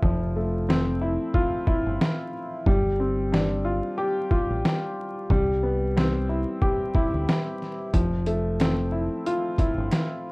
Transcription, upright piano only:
Already playing: C4 E4 F4
0.03 F3
0.36 A3
0.69 C4
1.01 E4
1.34 F4
1.67 E4
2.66 G3
3.00 C4
3.32 D4
3.65 F4
3.98 G4
4.31 F4
5.30 G3
5.63 B3
5.97 C4
6.29 E4
6.62 G4
6.95 E4
7.93 F3
8.27 A3
8.60 C4
8.92 E4
9.26 F4
9.59 E4

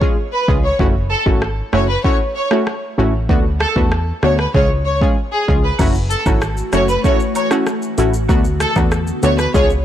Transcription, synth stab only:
0.01 G#3 C#4 F4 G#4
0.48 G#3 C#4 F4 G#4
0.79 A3 C#4 E4 F#4
1.26 A3 C#4 E4 F#4
1.73 A3 C#4 E4 F#4
2.04 A3 C#4 E4 F#4
2.51 A3 C#4 E4 F#4
2.98 A3 C#4 E4 F#4
3.29 A3 B3 D4 F#4
3.76 A3 B3 D4 F#4
4.23 A3 B3 D4 F#4
4.54 G#3 C#4 F4 G#4
5.01 G#3 C#4 F4 G#4
5.48 G#3 C#4 F4 G#4
5.79 A3 C#4 E4 F#4
6.26 A3 C#4 E4 F#4
6.73 A3 C#4 E4 F#4
7.04 A3 C#4 E4 F#4
7.51 A3 C#4 E4 F#4
7.98 A3 C#4 E4 F#4
8.29 A3 B3 D4 F#4
8.76 A3 B3 D4 F#4
9.23 A3 B3 D4 F#4
9.54 G#3 C#4 F4 G#4

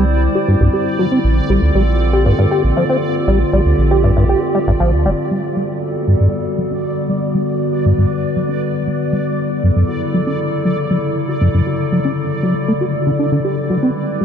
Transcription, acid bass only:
0.35 G4
0.48 G2
0.61 G2
0.73 G4
0.99 F#3
1.12 C4
1.50 G3
1.75 G3
2.13 G4
2.26 G2
2.39 G2
2.51 G4
2.77 F3
2.89 C4
3.28 G3
3.53 G3
3.91 G4
4.04 G2
4.17 G2
4.29 G4
4.55 G3
4.67 G2
4.80 F3
5.06 G3
5.31 G3
5.56 G3
5.95 G4
6.07 G2
6.20 G2
6.33 G4
6.58 F#3
6.71 C#4
7.09 G3
7.34 G3
7.73 G4
7.85 G2
7.98 G2
8.11 G4
8.36 F#3
8.49 C#4
8.87 G3
9.12 G3
9.50 F#4
9.63 F#2
9.76 F#2
9.89 F#4
10.14 F#3
10.27 C#4
10.65 F#3
10.90 F#3
11.28 F#4
11.41 F#2
11.54 F#2
11.67 F#4
11.92 F#3
12.05 C#4
12.43 F#3
12.68 A3
12.81 F#4
13.06 D3
13.19 D4
13.32 D3
13.45 G4
13.70 F#3
13.83 C4
14.21 G3

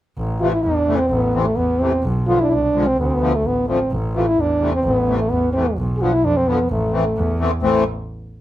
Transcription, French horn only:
0.40 F4
0.52 E4
0.63 D4
0.96 C4
1.07 B3
1.43 A3
1.56 B3
1.80 C4
2.27 F4
2.40 D4 E4
2.46 E4
2.52 D4
2.87 C4
3.00 B3
3.06 C4
3.15 B3
3.36 A3
3.47 B3
3.70 C4
4.17 F4
4.28 E4
4.41 D4
4.74 C4
4.85 B3
5.19 A3
5.30 B3
5.53 C4
5.97 G#4
6.02 F4
6.13 E4
6.25 D4
6.37 C4
6.48 B3
6.72 A3
7.63 A3

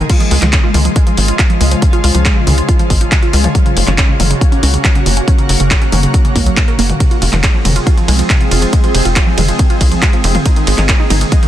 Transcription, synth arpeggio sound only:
0.10 F4
0.20 F3
0.31 G#3
0.42 F3
0.53 C#3
0.64 F4
0.74 F4
0.85 F3
0.96 G#3
1.07 F3
1.17 C#3
1.28 F4
1.39 F4
1.50 F3
1.61 G#3
1.71 F3
1.82 C#3
1.93 F4
2.04 F4
2.15 F3
2.25 G#3
2.36 F3
2.47 C#3
2.58 F4
2.69 F4
2.79 F3
2.90 G#3
3.01 F3
3.12 C#3
3.23 F4
3.33 F4
3.44 F3
3.55 F#3
3.66 C#3
3.77 A#2
3.87 C#4
3.98 C#4
4.09 C#3
4.20 F#3
4.30 C#3
4.41 A#2
4.52 C#4
4.63 C#4
4.74 C#3
4.84 F#3
4.95 C#3
5.06 A#2
5.17 C#4
5.28 C#4
5.39 C#3
5.49 F#3
5.60 C#3
5.71 A#2
5.82 C#4
5.92 C#4
6.03 C#3
6.14 F#3
6.25 C#3
6.36 A#3
6.46 F#3
6.57 A#2
6.68 A#4
6.79 A#3
6.89 A#2
7.00 C3
7.11 F4
7.22 F4
7.33 F3
7.43 G#3
7.54 F3
7.65 C3
7.76 F4
7.87 F4
7.97 F3
8.08 G#3
8.19 F3
8.30 C3
8.41 F4
8.51 F4
8.62 F3
8.73 G#3
8.84 F3
8.95 C3
9.05 F4
9.16 F4
9.27 F3
9.38 G#3
9.48 F3
9.59 C3
9.70 F4
9.81 F4
9.92 F3
10.02 G#3
10.13 F3
10.24 C3
10.35 F4
10.46 D#4
10.56 D#3
10.67 G#3
10.78 D#3
10.89 A#2
11.00 D#4
11.10 D#4
11.21 D#3
11.32 G#3
11.43 D#3

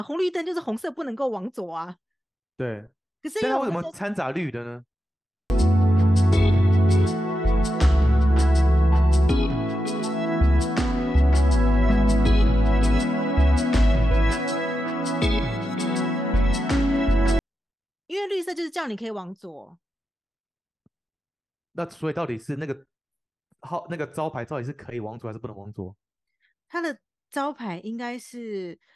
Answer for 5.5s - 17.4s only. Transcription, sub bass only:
Already playing: F#1
5.59 F#2
7.44 F#1
7.81 C#2
10.41 C#2
11.14 C#2
11.52 G#1
13.37 C#2
13.74 G#1
14.11 G#1
16.33 F#1
17.07 F#1

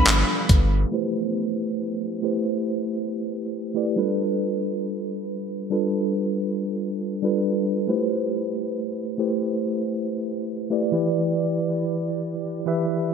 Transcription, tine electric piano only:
Already playing: G3 D4 A4 B4 F5
0.92 A3 E4 G4 B4 C5
2.22 A3 E4 G4 B4 C5
3.74 A3 E4 G4 B4 D5
3.96 G3 D4 F4 A4 B4
5.70 G3 D4 F4 A4 B4
7.22 G3 D4 F4 A4 B4
7.88 A3 E4 G4 B4 C5
9.18 A3 E4 G4 B4 C5
10.70 A3 E4 G4 B4 D5
10.92 E3 E4 G4 B4 D5
12.66 E3 E4 G4 B4 E5

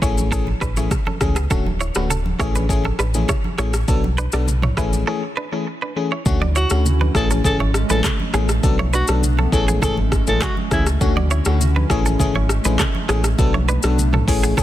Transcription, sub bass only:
0.02 A1
0.62 A1
1.21 C#2
1.51 D1
1.96 D1
2.40 A1
2.99 A1
3.58 A1
3.88 B1
4.33 B1
4.77 A1
6.26 D2
6.71 D2
7.15 A1
7.44 G#1
7.90 A1
8.34 A1
8.63 B1
9.09 B1
9.52 A1
9.82 G#1
10.27 A1
10.71 C#2
11.01 D2
11.46 D2
11.90 A1
12.20 G#1
12.65 A1
13.09 A1
13.39 B1
13.84 B1
14.28 A1
14.57 G#1

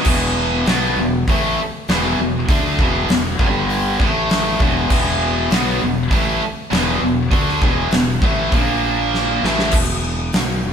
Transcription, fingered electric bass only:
0.06 E1
0.67 B1
0.97 E1
1.28 A1
1.89 E1
2.19 E1
2.49 D2
2.79 E1
3.09 E1
3.39 G1
4.00 A1
4.60 E1
4.90 E1
5.51 B1
5.81 E1
6.11 A1
6.72 E1
7.02 E1
7.31 D2
7.61 E1
7.92 E1
8.22 A1
8.52 A#1
9.43 A1
9.73 E1
10.33 B1
10.64 E1

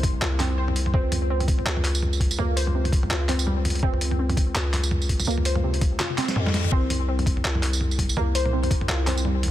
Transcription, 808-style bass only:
Already playing: C2
0.22 C2
0.94 C#2
1.66 C#2
2.38 C#2
3.11 C#2
3.83 C#2
4.55 C#2
5.27 C#2
6.36 F2
6.72 C2
7.45 C2
8.17 C2
8.89 C2

